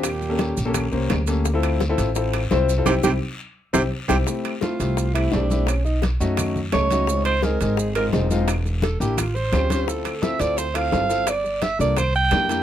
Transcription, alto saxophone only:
X:1
M:4/4
L:1/8
Q:1/4=171
K:F
V:1 name="Alto saxophone"
G4 z4 | z8 | G G z3 G z G | z2 F3 E D2 |
^C ^D z4 ^c2- | ^c =c B2 _A B z2 | z2 A G ^E ^B3 | A2 e d c f3 |
d2 e d c g3 |]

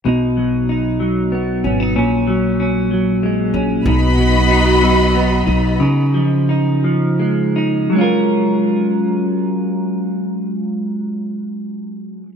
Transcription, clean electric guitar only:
X:1
M:6/8
L:1/16
Q:3/8=60
K:F#
V:1 name="Clean electric guitar"
[B,,D]2 F,2 D2 F,2 B,2 C D | [A,,C]2 F,2 C2 F,2 G,2 C2 | [B,,D]2 F,2 D2 F,2 B,2 D2 | [C,D]2 E,2 D2 E,2 G,2 D2 |
[F,G,CEA]12- | [F,G,CEA]12 |]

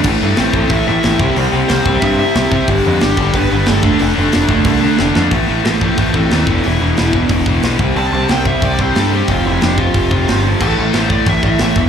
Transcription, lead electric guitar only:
X:1
M:4/4
L:1/8
Q:1/4=182
K:Am
V:1 name="Lead electric guitar"
z2 [Cc]2 [Ee] [Ee]3 | z2 [Cc]2 [Ee] [Ee]3 | z2 [G,G]2 [B,B] [B,B] [A,A]2 | [A,A]6 z2 |
z2 [Ac] [Ac] [Ac] [CA] [CA] [EA] | E4 z4 | a2 g e d c A G | F E D F4 z |
A2 c d e e3 |]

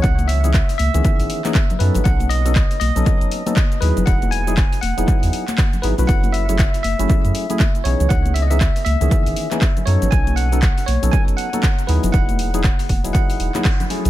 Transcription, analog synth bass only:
X:1
M:4/4
L:1/16
Q:"Swing 16ths" 1/4=119
K:C#m
V:1 name="Analog synth bass" clef=bass
C,,4 z2 C,, C,, z G,,, z4 F,, G,,, | B,,,4 z2 B,,, B,,, z F,,, z4 D,, F,,, | E,,,4 z2 E,,, E,,, z E,, z4 G,,, B,,, | F,,,4 z2 F,,, F,,, z F,, z4 B,,, C,, |
C,,4 z2 C,, C,, z G,,, z4 F,, G,,, | B,,,4 z2 B,,, B,,, z F,,, z4 D,, F,,, | E,,,4 z2 E,,, E,,, z2 E,,, z4 B,,, |]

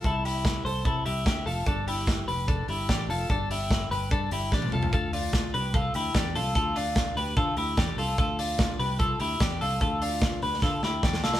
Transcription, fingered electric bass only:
X:1
M:4/4
L:1/8
Q:1/4=147
K:Gmix
V:1 name="Fingered electric bass" clef=bass
C,,3 C,, C, C,, D,, F,,, | G,,,3 F,,,2 G,,, A,,, F,,, | G,,,3 G,,, G,, G,,, A,,, C,, | D,,3 C,,2 D,, E,, C,, |
D,,3 D,, D, D,, E,, C,, | D,,3 C,,2 D,, E,, C,, | D,,3 D,, D, D,, E,, C,, |]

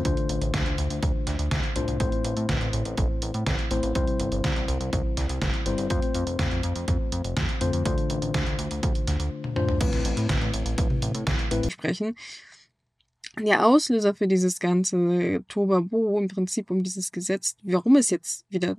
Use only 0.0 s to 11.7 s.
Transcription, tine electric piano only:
X:1
M:4/4
L:1/8
Q:1/4=123
K:Am
V:1 name="Tine electric piano"
[D,A,DFc]6- [D,A,DFc] [A,,A,DFc] | [A,,A,CEc]6- [A,,A,CEc] [A,CEc] | [C,G,CEc]6- [C,G,CEc] [G,CEc] | [A,CFc]6- [A,CFc] [D,A,CFc] |
[D,A,DFc]6- [D,A,DFc] [A,,A,DFc] | [A,,A,CEB]6- [A,,A,CEB] [A,,A,CEB] |]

